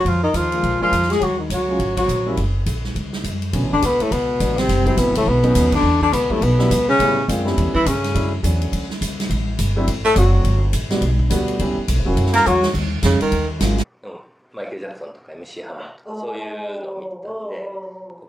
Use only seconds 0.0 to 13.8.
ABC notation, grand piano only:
X:1
M:4/4
L:1/8
Q:"Swing" 1/4=208
K:Ebm
V:1 name="Grand piano"
z3 [A,B,=DF]2 [A,B,DA] z2 | z3 [G,A,DF] z3 [=G,B,D_F] | z8 | [K:Bm] [D,F,A,B,C] z4 z [D,F,A,B,D] z |
z [E,F,A,=CE]3 z [F,A,B,^C^D]3 | z3 [F,G,B,DE] z [F,G,B,DE] z2 | [G,A,B,CE] z [^G,^A,=CD^E] [=G,=A,B,^C=E]2 z3 | [F,A,CDE] z [F,A,CDF]3 z3 |
z3 [F,A,=CDE] z2 [F,A,CDF]2 | z3 [G,A,B,DF] z2 [G,A,B,DF]2 | [G,B,CEG] z2 [F,^A,CEF]3 z2 | [K:Ebm] z6 [G,A,B,DF] z |]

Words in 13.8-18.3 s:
でも マイケル・ジャクソンとか MC ハマーとかそういうのを見てたんでおー。